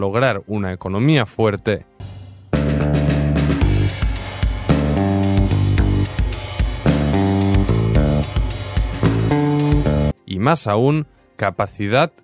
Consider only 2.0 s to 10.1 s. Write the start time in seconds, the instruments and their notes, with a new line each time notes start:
2.53 picked electric bass D2, snare
2.67 snare
2.80 picked electric bass D2
2.94 snare
3.08 snare
3.36 snare
3.49 snare
3.61 picked electric bass G1, kick, crash
3.89 ride
4.02 kick
4.16 ride
4.42 kick, ride
4.69 picked electric bass D2, snare, ride
4.97 picked electric bass G2, ride
5.23 ride
5.37 kick
5.51 picked electric bass G1, ride
5.78 picked electric bass G1, kick, ride
6.05 ride
6.19 kick
6.32 ride
6.59 kick, ride
6.86 picked electric bass D2, snare, ride
7.13 picked electric bass G2, ride
7.41 ride
7.54 kick
7.68 picked electric bass A1, ride
7.95 picked electric bass D2, kick, ride
8.24 ride
8.36 kick
8.50 ride
8.77 kick, ride
8.93 snare
9.03 picked electric bass A1, snare, ride
9.31 picked electric bass D3, ride
9.59 ride
9.72 kick
9.86 picked electric bass D2, ride